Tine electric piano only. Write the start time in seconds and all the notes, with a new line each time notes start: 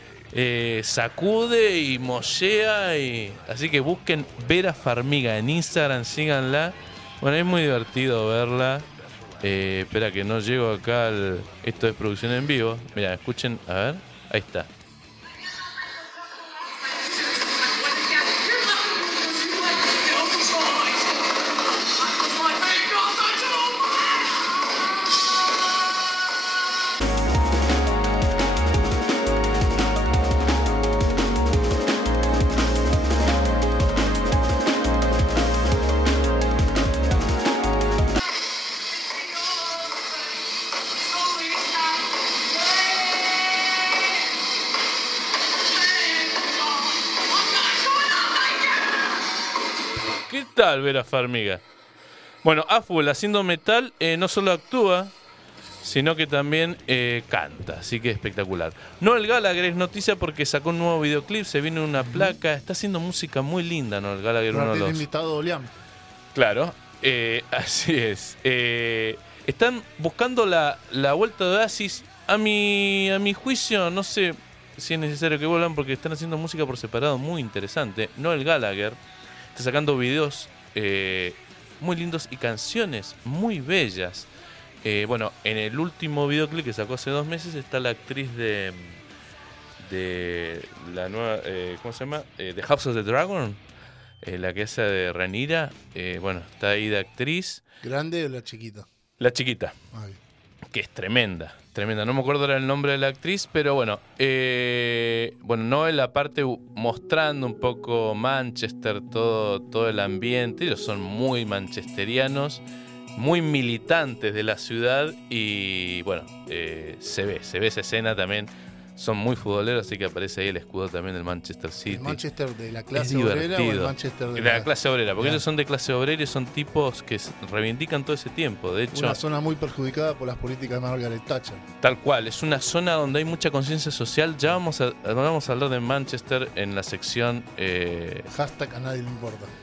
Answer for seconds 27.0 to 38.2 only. Already playing: A#3 D#4 F#4 G#4 C#5
27.31 A#3 D#4 F#4
27.36 G#4 C5
27.83 A#3 D#4 F#4
27.88 G#4 C#5
28.71 A#3 D#4 F#4
28.76 G#4 C#5
29.23 A#3 D#4 F#4
29.28 G#4 C#5
30.10 A#3 D#4 F#4
30.15 G#4 C5
30.62 A#3 D#4 F#4
30.68 G#4 C#5
31.50 A#3 C#4 D#4
31.55 G#4 C5
32.02 A#3 C#4 D#4
32.07 G#4 C5
32.89 A#3 C#4 D#4
32.94 G#4 A#4
33.42 A#3 C#4 D#4
33.47 G#4 C5
34.29 A#3 C#4 D#4
34.34 G#4 C5
34.81 A#3 C#4 D#4
34.86 G#4 C5
35.68 A#3 C#4 D#4
35.74 G#4 A#4
36.21 A#3 C#4 D#4
36.26 G#4 C5
37.08 A#3 D#4 F#4
37.13 G#4 C#5
37.60 A#3 D#4 F#4
37.65 G#4 C#5